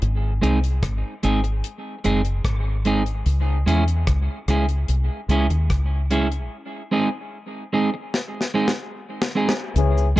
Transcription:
0.02 fingered electric bass G#1, closed hi-hat
0.42 fingered electric bass C2, clean electric guitar G#3 C4 D#4 G#4, closed hi-hat
0.64 closed hi-hat
0.83 fingered electric bass G#1, kick, cross-stick, closed hi-hat
1.23 fingered electric bass G#1, clean electric guitar G#3 C4 D#4 G#4, closed hi-hat
1.44 muted clean electric guitar stroke, closed hi-hat
1.64 closed hi-hat
2.04 fingered electric bass F#1, clean electric guitar G#3 C4 D#4 G#4, closed hi-hat
2.25 closed hi-hat
2.45 fingered electric bass G#1, kick, cross-stick, closed hi-hat
2.85 clean electric guitar G#3 C4 D#4 G#4, closed hi-hat
3.06 closed hi-hat
3.26 fingered electric bass C#2, closed hi-hat
3.66 fingered electric bass E2, clean electric guitar G#3 C#4 E4 G#4, closed hi-hat
3.88 closed hi-hat
4.07 fingered electric bass C#2, kick, cross-stick, closed hi-hat
4.48 fingered electric bass C#2, clean electric guitar G#3 C#4 E4 G#4, cross-stick, closed hi-hat
4.69 closed hi-hat
4.88 fingered electric bass C2, closed hi-hat
5.29 fingered electric bass C#2, clean electric guitar G#3 C#4 E4 G#4, closed hi-hat
5.50 fingered electric bass D#2, muted clean electric guitar stroke, closed hi-hat
5.70 fingered electric bass C#2, kick, cross-stick, closed hi-hat
6.11 clean electric guitar G#3 C#4 E4 G#4, closed hi-hat
6.32 closed hi-hat
6.92 clean electric guitar G#3 C4 D#4 G#4
7.73 clean electric guitar G#3 C4 D#4 G#4
7.94 muted clean electric guitar stroke
8.14 snare
8.41 snare
8.54 clean electric guitar G#3 C4 D#4 G#4
8.68 snare
9.22 snare
9.35 clean electric guitar G#3 C4 D#4 G#4
9.49 snare
9.76 fingered electric bass C#2, clean electric guitar C#3, trombone section E3 C#4 G#4, closed hi-hat, cabasa
9.98 cabasa
10.16 fingered electric bass E2, clean electric guitar B2 G#3

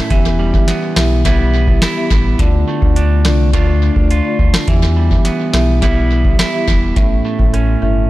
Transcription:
Already playing: clean electric guitar A2 A3 C#4 E4
0.10 sub bass E1, clean electric guitar E3, marimba B3 E4 G4 E5, kick, closed hi-hat
0.39 clean electric guitar G3
0.53 marimba B3 E4 G4 E5, kick
0.68 clean electric guitar B3, snare, closed hi-hat
0.96 sub bass B1, marimba B3 E4 G4 E5, cross-stick, snare
1.25 clean electric guitar G3 B3 E4, marimba B3 E4 G4 E5, kick, closed hi-hat
1.68 marimba B3 E4 G4 E5, kick
1.82 clean electric guitar E4, cross-stick, snare, closed hi-hat
1.96 marimba B3 E4 G4 E5
2.11 sub bass A1, kick
2.39 sub bass D2, clean electric guitar D3, marimba A3 D4 F4 D5, kick, closed hi-hat
2.68 clean electric guitar A3
2.82 sub bass D2, marimba A3 D4 F4 D5, kick
2.96 clean electric guitar D4, closed hi-hat
3.25 sub bass C2, marimba A3 D4 F4 D5, cross-stick, snare
3.53 sub bass D2, marimba A3 D4 F4 D5, clean electric guitar A3 D4 F4, kick, closed hi-hat
3.96 sub bass D2, marimba A3 D4 F4 D5, kick
4.11 clean electric guitar F4, closed hi-hat
4.24 marimba A3 D4 F4 D5
4.39 sub bass D2, kick
4.54 cross-stick, snare
4.67 sub bass E2, clean electric guitar E3, marimba B3 E4 G4 E5, kick, closed hi-hat
4.96 clean electric guitar G3
5.10 marimba B3 E4 G4 E5, kick
5.25 clean electric guitar B3, snare, closed hi-hat
5.53 sub bass B1, marimba B3 E4 G4 E5, cross-stick, snare
5.81 clean electric guitar G3 B3 E4, marimba B3 E4 G4 E5, kick, closed hi-hat
6.24 marimba B3 E4 G4 E5, kick
6.39 clean electric guitar E4, cross-stick, snare, closed hi-hat
6.53 marimba B3 E4 G4 E5
6.68 sub bass E1, kick
6.96 sub bass A1, clean electric guitar A2, marimba C#4 E4 A4 E5, kick, closed hi-hat
7.25 clean electric guitar A3
7.39 sub bass A1, marimba C#4 E4 A4 E5, kick
7.54 clean electric guitar C#4, cross-stick, closed hi-hat
7.82 sub bass G1, marimba C#4 E4 A4 E5

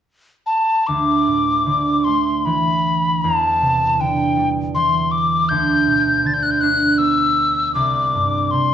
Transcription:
0.46 tin whistle A5
0.87 harp D2, tin whistle D6
1.27 harp A2
1.66 harp D3
2.04 harp A3, tin whistle C6
2.45 harp E3, tin whistle B5
3.22 harp E2, tin whistle A5
3.62 harp C3
3.99 harp D3, tin whistle G5
4.37 harp G3
4.75 harp E3, tin whistle C6
5.11 tin whistle D6
5.49 harp D2, tin whistle G6
5.87 harp B2
6.25 harp D3, tin whistle A6
6.34 tin whistle G6
6.43 tin whistle F#6
6.51 tin whistle G6
6.61 harp D4, tin whistle F#6
6.98 harp B3, tin whistle E6
7.75 harp C2, tin whistle D6
8.14 harp G2
8.51 harp C3, tin whistle C6

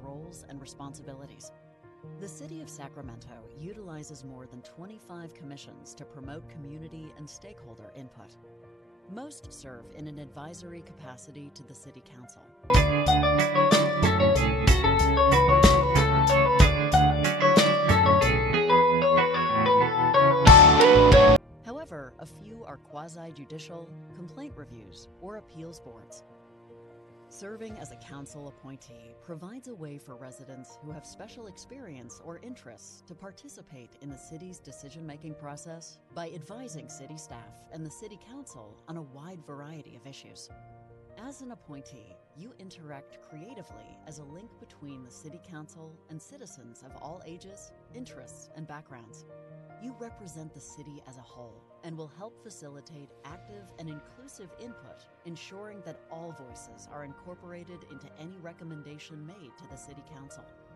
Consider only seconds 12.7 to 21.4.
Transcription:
Already playing: clean electric guitar E3
12.74 picked electric bass D2, clean electric guitar D3 G#4 D5, kick, closed hi-hat
13.06 picked electric bass D2, clean electric guitar F#5, closed hi-hat
13.23 clean electric guitar D5
13.39 clean electric guitar F#3 E4, closed hi-hat
13.55 clean electric guitar C#5
13.71 clean electric guitar D5, snare, closed hi-hat
14.03 picked electric bass F#2, clean electric guitar A2 C#4 A4, closed hi-hat
14.20 clean electric guitar C#5
14.35 picked electric bass C2, clean electric guitar G#4 A4, closed hi-hat
14.67 picked electric bass C#2, clean electric guitar C#3 F#4 A4, kick, closed hi-hat
14.84 picked electric bass F#1, clean electric guitar A4
14.99 picked electric bass C#2, closed hi-hat
15.17 clean electric guitar C#5
15.31 picked electric bass C#2, clean electric guitar E3 F#4 B4, closed hi-hat
15.48 picked electric bass C#2, clean electric guitar C#5
15.63 picked electric bass C#2, kick, snare, closed hi-hat
15.81 clean electric guitar B4
15.95 picked electric bass C#2, clean electric guitar C#3 A3 A4, closed hi-hat
16.27 clean electric guitar A4 C#5, closed hi-hat
16.46 clean electric guitar B4
16.59 picked electric bass D2, clean electric guitar D3 G#4 D5, kick, closed hi-hat
16.92 picked electric bass D2, clean electric guitar F#5, closed hi-hat
17.10 clean electric guitar D5
17.24 clean electric guitar F#3 C#4, closed hi-hat
17.40 clean electric guitar E4 C#5
17.56 clean electric guitar D5, snare, closed hi-hat
17.88 picked electric bass F#2, clean electric guitar A2 C#4 A4, closed hi-hat
18.06 clean electric guitar C#5
18.21 picked electric bass B1, clean electric guitar G#4 A4, closed hi-hat
18.53 clean electric guitar E2 G#4
18.70 clean electric guitar B4
19.02 clean electric guitar C#5
19.17 clean electric guitar E3 F#4 B4
19.34 clean electric guitar C#5
19.49 clean electric guitar A2
19.66 clean electric guitar B4
19.81 clean electric guitar B2 A4
20.14 clean electric guitar C#3 C#5
20.31 clean electric guitar B4
20.46 picked electric bass D2, overdriven electric guitar F#3 A3 D4 F#4, clean electric guitar A4, kick, crash
20.77 overdriven electric guitar F#3 A3 D4 F#4, clean electric guitar B4, ride
20.95 picked electric bass A1
21.11 overdriven electric guitar F#3 A3 D4 F#4, clean electric guitar C#5, kick, ride
21.28 picked electric bass A1

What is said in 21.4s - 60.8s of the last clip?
However, a few are quasi judicial, complaint reviews, or appeals boards. Serving as a council appointee provides a way for residents who have special experience or interests to participate in the city's decision making process by advising city staff and the city council on a wide variety of issues. As an appointee, you interact creatively as a link between the city council and citizens of all ages, interests, and backgrounds. You represent the city as a whole and will help facilitate active and inclusive input, ensuring that all voices are incorporated into any recommendation made to the City Council.